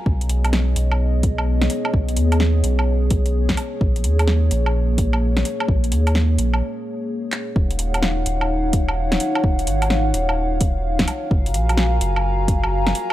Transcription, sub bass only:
X:1
M:4/4
L:1/8
Q:"Swing 16ths" 1/4=128
K:Ebm
V:1 name="Sub bass" clef=bass
=B,,,3 B,,,4 z | =B,,, ^D,,2 B,,,4 z | B,,, E,,2 B,,,4 z | B,,, E,,2 B,,, z4 |
E,,,3 E,,,4 z | E,,, A,,,2 E,,,4 z | G,,, B,,,2 G,,,4 z |]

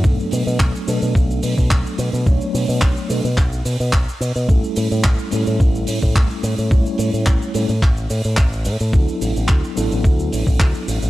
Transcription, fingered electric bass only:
X:1
M:4/4
L:1/16
Q:1/4=108
K:Bm
V:1 name="Fingered electric bass" clef=bass
B,,, z B,, B,, B,,, z B,, B,, B,,,2 B,, B,, B,,, z B,, B,, | B,,, z B,, B,, B,,, z B,, B,, B,,,2 B,, B,, B,,, z B,, B,, | A,,, z A,, A,, A,,, z A,, A,, A,,,2 A,, A,, A,,, z A,, A,, | A,,, z A,, A,, A,,, z A,, A,, A,,,2 A,, A,, A,,,2 A,, A,, |
D,, z A,,, A,,, D,, z A,,, A,,, D,,2 A,,, A,,, D,, z A,,, A,,, |]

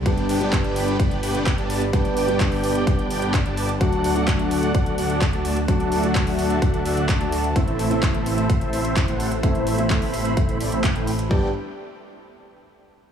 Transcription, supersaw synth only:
X:1
M:4/4
L:1/16
Q:1/4=128
K:G
V:1 name="Supersaw synth"
[B,DGdg]2 [B,DGdg]3 [B,DGdg]3 [B,DGd]2 [B,DGdg]3 [B,DGda]2 z | [B,DGdg]2 [B,DGdg]3 [B,DGdg]3 [B,DGg]2 [B,DGdg]3 [B,DGda]2 z | [A,DFdf]2 [A,DFdf]3 [A,DFdf]3 [DFf]2 [A,DFdf]3 [A,DFda]2 z | [A,DFdf]2 [A,DFdf]3 [A,DFdf]3 [A,DFdf]2 [A,DFdf]3 [A,DFda]2 z |
[A,CEce]2 [A,CEce]3 [A,CEce]3 [A,CEce]2 [A,CEce]3 [A,CEcf]2 z | [A,CEce]2 [A,CEce]3 [A,CEce]3 [A,CEce]2 [A,CEcd] [A,CEce]2 [A,CEcg] z2 | [B,DGdg]2 z12 z2 |]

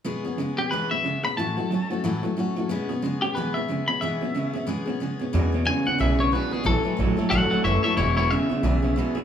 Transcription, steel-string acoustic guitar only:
X:1
M:4/4
L:1/8
Q:"Swing" 1/4=182
K:E
V:1 name="Steel-string acoustic guitar"
[E,G,B,CG] [B,CG] [G,B,CG] [B,CG] [E,G,B,CG] [B,CG] [G,B,CG] [B,CG] | [A,,E,F,A,CF] [F,A,CF] [F,A,CF] [F,A,CF] [A,,E,F,A,CF] [F,A,CF] [F,A,CF] [F,A,CF] | [E,G,B,CG] [B,CG] [G,B,CG] [B,CG] [E,G,B,CG] [B,CG] [G,B,CG] [B,CG] | [E,G,B,CG] [B,CG] [G,B,CG] [B,CG] [E,G,B,CG] [B,CG] [G,B,CG] [B,CG] |
[E,G,B,CG] [B,CG] [G,B,CG] [B,CG] [E,G,B,CG] [B,CG] [G,B,CG] [B,CG] | [A,,E,F,A,CA] [F,A,CA] [F,A,CA] [F,A,CA] [A,,E,F,A,CA] [F,A,CA] [F,A,CA] [F,A,CA] | [E,G,B,CG] [B,CG] [G,B,CG] [B,CG] [E,G,B,CG] [B,CG] [G,B,CG] [B,CG] |]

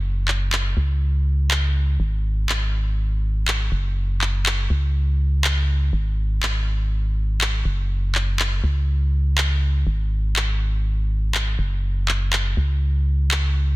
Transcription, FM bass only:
X:1
M:4/4
L:1/8
Q:"Swing 16ths" 1/4=122
K:Db
V:1 name="FM bass" clef=bass
G,,,3 D,,4- D,, | A,,,6- A,,, G,,,- | G,,,3 D,,4- D,, | A,,,6- A,,, G,,,- |
G,,,3 D,,4- D,, | A,,,6- A,,, G,,,- | G,,,3 D,,4- D,, |]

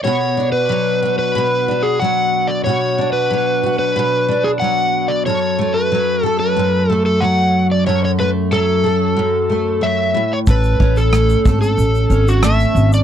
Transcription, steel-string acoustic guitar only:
X:1
M:4/4
L:1/8
Q:1/4=92
K:Bdor
V:1 name="Steel-string acoustic guitar"
[B,,F] D F, F B,, D F,2 | [B,,F] D F, F B,, D F,2 | [F,,A] A, F, A F,, A, F,2 | [F,,A] A, F, A F,, A, F, A,, |
[A,,A] C A, A2 C A,2 |]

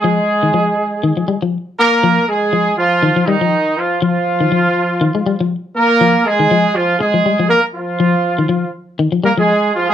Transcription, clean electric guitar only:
X:1
M:4/4
L:1/16
Q:"Swing 16ths" 1/4=121
K:Ebmix
V:1 name="Clean electric guitar" clef=bass
F,2 z E, F,2 z2 E, F, G, F,2 z3 | F,2 z2 F,2 z2 E, F, G, F,2 z3 | F,2 z E, F,2 z2 E, A, G, F,2 z3 | F,2 z E, F,2 z3 F, G, F,2 z3 |
F,2 z E, F,2 z2 E, F, G, F,2 z3 |]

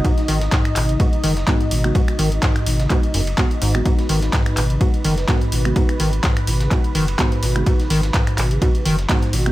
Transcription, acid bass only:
X:1
M:4/4
L:1/16
Q:"Swing 16ths" 1/4=126
K:G#m
V:1 name="Acid bass" clef=bass
G,, z D, z G,,2 B,, C, G,, z D, z G,,2 B,, C, | G,, z D, z G,,2 B,, C, G,, z F,, z G,, z G,, B,, | G,, z D, z G,,2 B,, C, G,, z D, z G,,2 B,, C, | G,, z D, z G,,2 B,, C, G,, z D, z G,,2 B,, C, |
G,, z D, z G,,2 B,, C, G,, z D, z G,,2 B,, C, |]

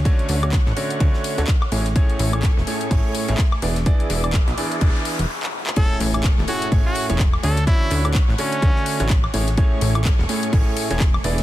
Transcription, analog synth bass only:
X:1
M:4/4
L:1/16
Q:"Swing 16ths" 1/4=126
K:A
V:1 name="Analog synth bass" clef=bass
z2 D,,2 z A,,, z2 D,, z2 D,, z2 A,,,2 | z2 A,,,2 z E,,, z2 A,,, z2 A,,, z2 E,,,2 | z2 E,,,2 z B,,, z2 E,,, z2 E,,, z4 | z2 A,,,2 z E,,, z2 A,,, z2 E,,,2 z D,,2 |
z2 D,,2 z A,,, z2 D,, z2 A,,,2 z A,,,2 | z2 A,,,2 z E,,, z2 A,,, z2 E,,,2 z E,,,2 |]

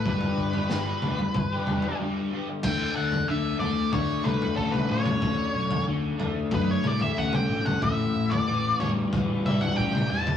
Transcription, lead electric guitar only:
X:1
M:4/4
L:1/16
Q:1/4=93
K:D
V:1 name="Lead electric guitar"
B12 z4 | g2 f2 e2 d2 c2 B2 A B c2- | c4 z4 B c d e f g2 f | e3 d3 c2 z2 e f g2 a2 |]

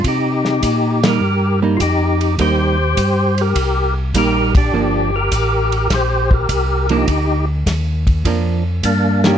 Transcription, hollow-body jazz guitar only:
X:1
M:4/4
L:1/8
Q:"Swing" 1/4=102
K:Gm
V:1 name="Hollow-body jazz guitar"
z3 [G,B,E] z [G,B,E] z2 | [G,B,E] z4 z [G,B,E] z | [F,B,D] z6 [F,B,D] | z4 [F,B,D] z2 [E,B,^CG] |]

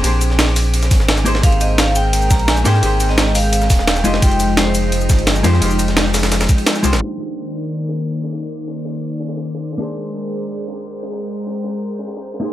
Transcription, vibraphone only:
X:1
M:4/4
L:1/16
Q:1/4=172
K:Cm
V:1 name="Vibraphone"
z16 | f2 e2 f2 g4 b2 a2 g2- | g3 e3 f8 e2 | g4 c8 z4 |
z16 | z16 | z16 | z16 |
z16 |]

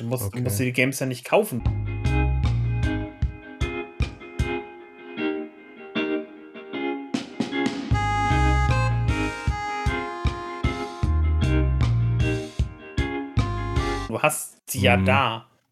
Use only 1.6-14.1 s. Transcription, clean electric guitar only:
X:1
M:4/4
L:1/8
Q:1/4=77
K:Ab
V:1 name="Clean electric guitar"
z [CEA] z [CEA] z [CFA] z [CFA] | z [B,EG] z [B,EG] z [DFA] z [DFA] | z [CEA] z [CEA] z [CFA] z [CFA] | z [B,EG] z [B,EG] z [DFA] z [DFA] |]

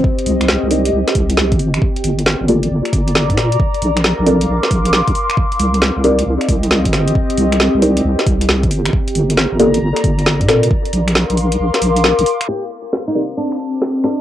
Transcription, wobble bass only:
X:1
M:4/4
L:1/16
Q:"Swing 16ths" 1/4=135
K:Cm
V:1 name="Wobble bass" clef=bass
z2 C,,3 C,,3 C,, z C,,3 G,,,3 | z2 G,,,3 G,,,3 G,,, z G,,,3 B,,3 | z2 B,,,3 B,,,3 B,,, z B,,,3 B,,, z2 | z2 C,,3 C,,3 C,, z C,,3 G,,,3 |
z2 C,,3 C,,3 C,, z C,,3 G,,,3 | z2 G,,,3 G,,,3 G,,, z G,,,3 B,,3 | z2 B,,,3 B,,,3 B,,, z B,,,3 B,,, z2 | z16 |]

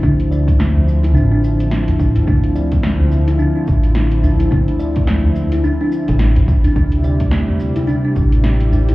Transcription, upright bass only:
X:1
M:4/4
L:1/16
Q:"Swing 16ths" 1/4=107
K:Dm
V:1 name="Upright bass" clef=bass
D,,8 A,,,6 A,,, z | D,,8 z2 A,,,6 | D,,8 z3 A,,,3 A,,, z | D,,8 z2 A,,,6 |]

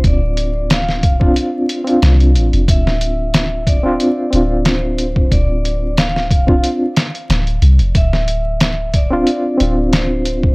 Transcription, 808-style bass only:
X:1
M:4/4
L:1/16
Q:"Swing 16ths" 1/4=91
K:Dm
V:1 name="808-style bass" clef=bass
D,,,8 z4 C,,2 A,,, F,,, | D,,,8 z2 D,,,6 | D,,,8 z4 D,,,2 C,, F,,, | D,,,8 z2 D,,,6 |]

